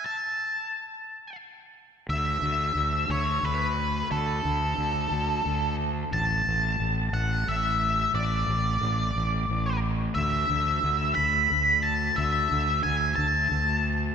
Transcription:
X:1
M:6/8
L:1/8
Q:3/8=59
K:Dlyd
V:1 name="Lead electric guitar"
a4 z2 | e3 c B2 | A4- A z | a3 f e2 |
d4- d z | e3 b2 a | e2 g a2 z |]
V:2 name="Fingered electric bass" clef=bass
z6 | D,, D,, D,, D,, D,,2 | D,, D,, D,, D,, D,,2 | A,,, A,,, A,,, A,,, A,,,2 |
A,,, A,,, A,,, A,,, A,,,2 | D,, D,, D,, D,, D,,2 | D,, D,, D,, D,, D,,2 |]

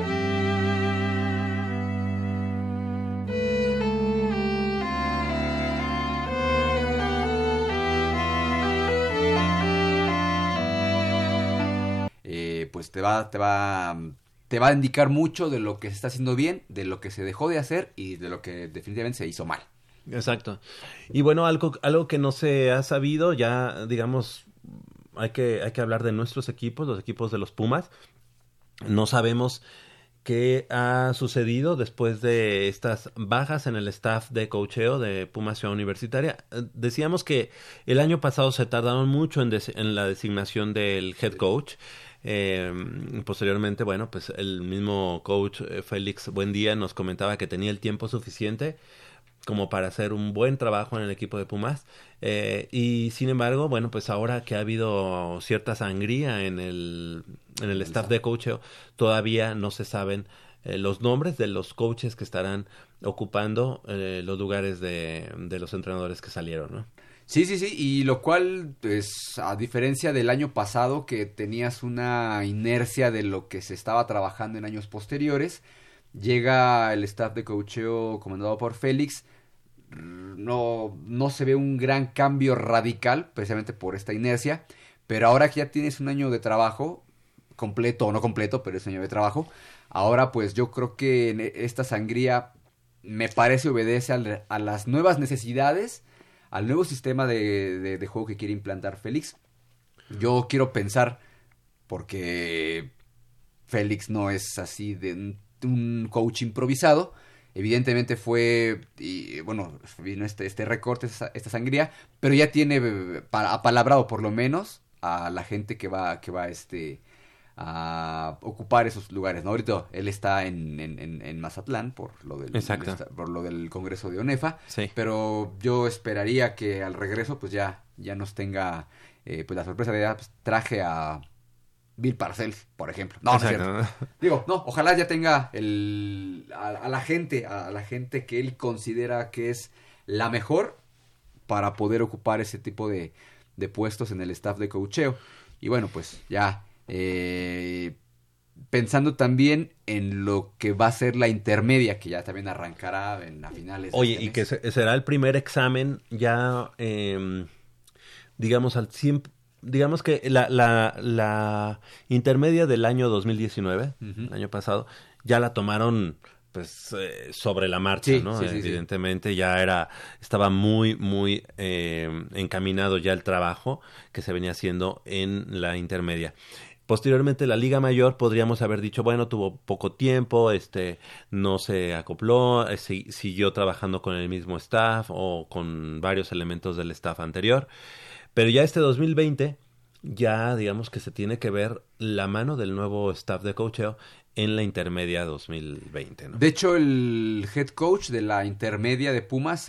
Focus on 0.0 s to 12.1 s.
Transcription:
X:1
M:6/8
L:1/16
Q:3/8=40
K:Gmix
V:1 name="Violin"
e8- e z3 | z6 f6 | ^f6 e6- | e6 d6 |]
V:2 name="Violin"
G6 z6 | B2 A2 G2 F2 E2 F2 | c2 B G A2 G2 F2 G B | A F G2 F2 E4 D2 |]
V:3 name="Viola"
C2 C4 B,2 B,4 | A,2 A,4 C2 C4 | B,2 B,4 B,2 B,4 | D2 D4 B,2 B,4 |]
V:4 name="Cello" clef=bass
G,,6 G,,6 | ^C,,6 D,,6 | ^D,,6 E,,6 | F,,6 G,,6 |]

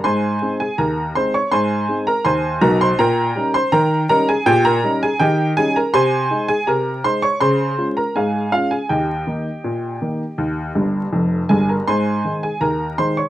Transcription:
X:1
M:2/4
L:1/16
Q:1/4=81
K:Ab
V:1 name="Upright piano"
[cac']3 [Aa] [Bb]2 [cc'] [dd'] | [cac']3 [Bb] [cac']2 [Bb] [cc'] | [Bgb]3 [cc'] [Bgb]2 [Bb] [Aa] | [Gg] [Bb]2 [Aa] [Geg]2 [Aa] [Bb] |
[cac']3 [Aa] [Bb]2 [cc'] [dd'] | [cc']3 [Bb] [Afa]2 [Ff] [Aa] | [Geg]8- | [Geg]4 z2 [Aa] [Bb] |
[cac']3 [Aa] [Bb]2 [cc'] [dd'] |]
V:2 name="Upright piano" clef=bass
A,,2 [A,CE]2 E,,2 [A,CE]2 | A,,2 [A,CE]2 E,,2 [_C,,_C,]2 | B,,2 [G,DE]2 E,2 [G,DE]2 | B,,2 [G,DE]2 E,2 [G,DE]2 |
C,2 [A,E]2 C,2 [A,E]2 | D,2 [A,DF]2 A,,2 [A,D]2 | E,,2 [E,B,E]2 B,,2 [E,B,E]2 | E,,2 [G,,,G,,]2 [F,,,F,,]2 [G,,,G,,]2 |
A,,2 [E,A,E]2 E,,2 [E,A,E]2 |]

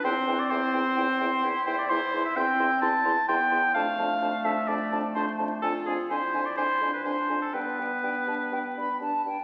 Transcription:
X:1
M:4/4
L:1/16
Q:1/4=127
K:C
V:1 name="Flute"
g2 g2 g2 g2 g2 g2 g2 g2 | [K:Ddor] c'2 c'2 c'2 c'2 c'2 c'2 c'2 c'2 | a2 a2 a2 a2 a2 a2 a2 a2 | _a2 a2 a2 a2 a2 a2 a2 a2 |
g2 g2 g2 a2 g2 b2 a2 g2 |]
V:2 name="Oboe"
c3 d c8- c2 c d | [K:Ddor] c3 e g4 a4 g4 | f6 e2 d4 c2 z2 | A2 _A2 c3 d c3 B c3 =A |
B12 z4 |]
V:3 name="French horn"
E2 E2 E2 E2 E2 E2 E2 E2 | [K:Ddor] E2 E2 E2 E2 E2 E2 E2 E2 | D2 D2 D2 D2 D2 D2 D2 D2 | D2 D2 D2 D2 D2 D2 D2 D2 |
D2 D2 D2 D2 D2 D2 D2 D2 |]
V:4 name="Clarinet"
C12 E4 | [K:Ddor] E4 C6 z2 B,4 | A,16 | F4 E8 D4 |
B,12- B,2 z2 |]
V:5 name="Bassoon" clef=bass
E,,2 E,,2 E,,2 E,,2 E,,2 E,,2 E,,2 E,,2 | [K:Ddor] E,,2 E,,2 E,,2 E,,2 E,,2 E,,2 E,,2 E,,2 | F,,2 F,,2 F,,2 F,,2 F,,2 F,,2 F,,2 F,,2 | F,,2 F,,2 F,,2 F,,2 F,,2 F,,2 F,,2 F,,2 |
G,,2 G,,2 G,,2 G,,2 G,,2 G,,2 G,,2 G,,2 |]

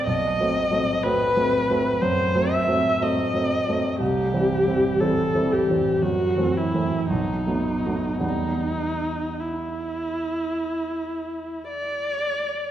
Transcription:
X:1
M:4/4
L:1/8
Q:1/4=58
K:Bphr
V:1 name="Viola"
^d2 B2 c e d2 | G2 A G F E ^D2 | ^D2 E4 =d2 |]
V:2 name="Grand piano"
(3B,,, [F,A,C] [F,A,C] (3[F,A,C] [F,A,C] [F,A,C] (3F,, [F,A,C] [F,A,C] (3[F,A,C] [F,A,C] [F,A,C] | (3C,, [E,G,C] [E,G,C] (3[E,G,C] [E,G,C] [E,G,C] (3F,, [E,A,C] [E,A,C] (3B,,, [F,A,B,] [F,A,B,] | [E,,G,B,]8 |]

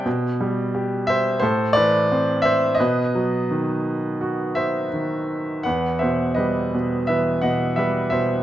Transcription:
X:1
M:4/4
L:1/8
Q:1/4=86
K:Bphr
V:1 name="Grand piano"
z3 [ce] [Ac] [Bd]2 [ce] | [B^d]4- [Bd] [ce]3 | [K:Em] [Bf] [ce] [B^d]2 [Be] [df] [Be] [ce] |]
V:2 name="Grand piano" clef=bass
B,, G, G2 A,, E, C2 | B,, F, ^D,2 F2 D,2 | [K:Em] E,, B,, G, B,, E, B,, G, B,, |]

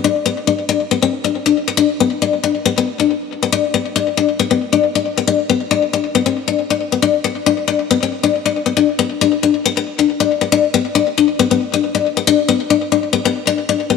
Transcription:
X:1
M:4/4
L:1/16
Q:"Swing 16ths" 1/4=137
K:Bphr
V:1 name="Steel-string acoustic guitar"
D2 B,2 D2 D2 B, C2 D2 D2 B, | D2 B,2 D2 D2 B, B,2 D2 z2 B, | D2 B,2 D2 D2 B, B,2 D2 D2 B, | D2 B,2 D2 D2 B, C2 D2 D2 B, |
D2 B,2 D2 D2 B, C2 D2 D2 B, | D2 B,2 D2 D2 B, B,2 D2 D2 B, | D2 B,2 D2 D2 B, B,2 D2 D2 B, | D2 B,2 D2 D2 B, B,2 D2 D2 B, |]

